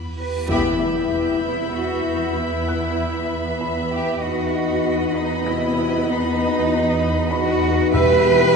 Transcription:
Already playing: E2 B5, reverse cymbal
0.17 G4 B4
0.48 E2 B3 E4 G4 B4 E5 B5 E6 G6, impact
0.80 E5
1.43 C3 E4
1.74 E4 F#4 B6
2.35 B3 E4
2.68 F#6
3.34 C7
3.61 B5
3.91 E4 G4
4.20 E2 B3 D#4 F#4 B4 D#5 B5
5.14 B3 D#4
5.45 C3 E4 A#6
6.07 B3 D#4
7.30 D#4 F#4 B4 B5
7.92 E2 B3 G4 B4 E5 G5 E6 B6 C7

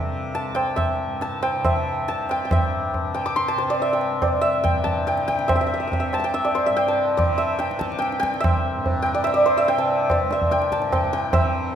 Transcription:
Already playing: C2 G2 C3 A4 C5 D5 E5 G5 A5
0.35 A5, tabla te
0.50 C2
0.55 G5, tabla na
0.76 E5, tabla na, tabla ge
1.04 G2
1.21 A5, tabla te
1.43 G5, tabla na
1.57 C3
1.65 E5, tabla na, tabla ge
2.08 C3 A5, tabla te
2.29 G5, tabla na
2.45 G5
2.51 G2 E5, tabla na, tabla ge
2.94 tabla tin, tabla ge
3.04 C3
3.14 G5, tabla na
3.26 D6
3.36 C6, tabla te
3.48 A5
3.56 C3 C5, tabla te
3.70 D5
3.80 E5, tabla tin
3.93 G5
4.01 tabla na
4.08 C2
4.22 D5, tabla na, tabla ge
4.41 E5
4.61 G2 G5, tabla na, tabla ge
4.84 A5, tabla ge
5.07 G5, tabla te
5.12 C3
5.18 tabla te
5.28 G5, tabla ke
5.39 tabla te
5.48 E5, tabla na, tabla ge
5.55 E5
5.61 C3 E5
5.67 E5
5.74 E5
5.80 E5
5.87 E5
5.92 E5, tabla tin, tabla ge
6.00 E5
6.13 A5, tabla na
6.17 C2 A5
6.24 G5
6.34 E5, tabla te
6.45 D5
6.55 C5, tabla te
6.66 G2 E5
6.76 G5, tabla tin
6.88 A5
7.17 C3 D5, tabla na, tabla ge
7.38 E5
7.59 G5, tabla te
7.71 C3, tabla te
7.79 A5, tabla ke
7.92 tabla te
7.99 G5, tabla te
8.12 tabla te
8.20 C2 G5, tabla ke
8.34 tabla te
8.40 E5, tabla na, tabla ge
8.76 G2
8.86 tabla tin, tabla ge
9.02 G5
9.06 tabla na
9.14 D5
9.24 C3 E5, tabla na
9.34 D5
9.46 C5, tabla na
9.57 E5
9.68 G5, tabla tin
9.77 C3 A5
10.10 D5, tabla na, tabla ge
10.27 C2, tabla te
10.32 E5
10.42 tabla ge
10.51 G5, tabla te
10.62 tabla te
10.72 A5, tabla ke
10.78 G2
10.82 tabla te
10.92 G5, tabla na, tabla ge
11.13 G5, tabla te
11.30 C3 E5, tabla na, tabla ge

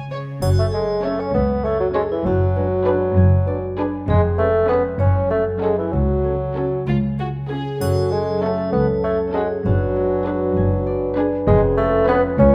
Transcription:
Already playing: G#1 C#3 G#3 C#4 G#4
0.11 C#3 C#5
0.41 F#1 F#2 F#3 F#4, triangle
0.59 A3 A4
0.72 G#3 A3 C#4 G#4 A4
1.03 A3 C#4 A4 C#5
1.20 C#4 C#5
1.34 C#2 B3 A4 B4
1.65 A3 C#4 A4 C#5
1.79 F#3 F#4
1.94 G#3 C#4 G#4 A4 C#5
2.12 E3 E4
2.25 F#1 F#2 F#3 F#4
2.56 G#3 D4 B4
2.86 D4 G#4 B4
3.16 F#1 F#2 G#4
3.46 D4 B4 D5
3.77 D4 G#4 B4
4.08 F1 F2 G#3 G#4
4.38 G#3 A3 C#4 A4 B4
4.68 B3 C#4 G#4 B4
4.98 F#1 F#2 C#4 C#5
5.29 F#3 A3 C#4 A4
5.61 G#3 C#4 F#4 G#4 A4
5.78 E3 E4
5.93 C#2 C#3 F#3 F#4
6.24 C#4 A4
6.55 C#4 F#4 A4
6.86 C#2 C#3 F4
7.18 C#4 F4 F#4 G#4
7.49 C#4 F4 G#4
7.79 F#1 F#2 F#3 C#4 F#4 A4, triangle
8.11 F#3 G#3 G#4
8.42 A3 C#4 F#4 A4
8.72 C#2 B3 F#4 B4
9.04 A3 A4 C#5
9.34 G#3 C#4 F#4 G#4 A4
9.64 F#1 F#2 F#3 D4 F#4 B4
9.96 G#3
10.26 D4 G#4 B4
10.56 F#1 F#2 G#4
10.86 D5
11.16 D4 G#4 B4
11.47 F1 F2 G#3 C#4 G#4
11.77 G#3 A3 A4
12.08 B3 C#4 G#4 B4
12.38 C#2 C#3 C#4 F4 C#5

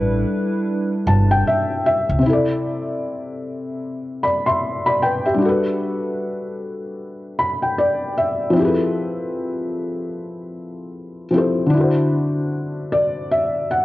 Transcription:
Already playing: A1 G3 D4 E4 A4 B4
1.07 G1 A5
1.31 G5
1.47 E5
1.86 E5
2.09 C#2
2.19 C3 C4
2.26 E4 A4
2.33 D5
4.23 D5 B5
4.46 E5 C6
4.86 D5 B5
5.02 B4 G5
5.25 G4 E5
5.34 G3 D4
5.42 F#4 A4
5.49 B4
7.39 B5
7.62 G5
7.78 D5
8.18 E5
8.50 F3 C4
8.56 E4 G4
8.62 G#4 B4
8.68 A4
11.31 F3 C4 E4
11.35 G4 A4 C5
11.66 D3 D4
11.74 E4 F#4
11.81 C5
12.92 D5
13.31 E5
13.71 F#5

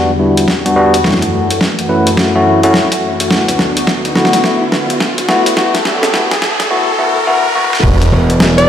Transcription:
Already playing: E2 D3 G3 B3 D4 F#4, riser
0.19 G3 B3 D4 E4
0.37 closed hi-hat
0.48 kick, snare
0.66 G3 B3 D4 F#4, closed hi-hat
0.76 G3 B3 D4 F#4
0.94 closed hi-hat
1.04 F#2 E3 A3 C#4 E4 F#4, kick, snare
1.08 snare
1.11 snare
1.14 snare
1.19 snare, closed hi-hat
1.51 closed hi-hat
1.61 kick, snare
1.79 closed hi-hat
1.89 A3 C#4 E4 B4
2.07 closed hi-hat
2.17 A3 C#4 E4 F#4, kick, snare
2.35 A3 C#4 E4 F#4
2.63 A3 C#4 E4 F#4, closed hi-hat
2.74 kick, snare
2.92 closed hi-hat
3.20 closed hi-hat
3.30 D2 D3 A3 B3 E4 F#4, kick, snare
3.48 closed hi-hat
3.59 snare
3.77 closed hi-hat
3.87 kick, snare
4.05 closed hi-hat
4.15 A3 B3 E4 F#4, snare
4.25 snare
4.33 snare, closed hi-hat
4.44 A3 B3 E4 F#4, kick, snare
4.72 snare
4.90 closed hi-hat
5.00 kick, snare
5.18 closed hi-hat
5.29 A3 B3 E4 F#4, snare
5.46 closed hi-hat
5.57 G2 F#3 A3 B3 E4 F#4 A4, kick, snare
5.75 snare, closed hi-hat
5.85 snare
6.03 snare, closed hi-hat
6.14 A3 B3 E4 F#4, kick, snare
6.31 snare, closed hi-hat
6.42 snare
6.60 snare, closed hi-hat
6.71 A3 B3 E4 F#4
6.99 A3 B3 E4 F#4
7.27 A3 B3 E4 F#4
7.55 A3 B3 E4 F#4, high tom
7.58 high tom
7.61 high tom
7.64 high tom
7.70 snare, high tom
7.83 E1 G3 B3 D4 F#4, kick, crash
8.02 closed hi-hat
8.12 E1
8.30 closed hi-hat
8.40 snare
8.58 D5, closed hi-hat

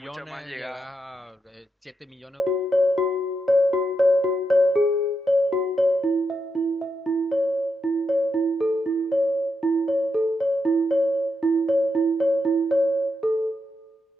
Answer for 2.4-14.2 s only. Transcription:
2.47 F#4
2.72 C#5
2.98 F#4
3.48 C#5
3.73 F#4
3.99 C#5
4.24 F#4
4.50 C#5
4.76 G#4
5.27 C#5
5.53 F#4
5.78 C#5
6.04 E4
6.30 E5
6.55 E4
6.81 E5
7.06 E4
7.32 C#5
7.84 E4
8.09 C#5
8.34 E4
8.61 A4
8.86 E4
9.12 C#5
9.63 E4
9.88 C#5
10.14 A4
10.40 C#5
10.65 E4
10.91 C#5
11.43 E4
11.69 C#5
11.95 E4
12.20 C#5
12.45 E4
12.71 C#5
13.23 A4

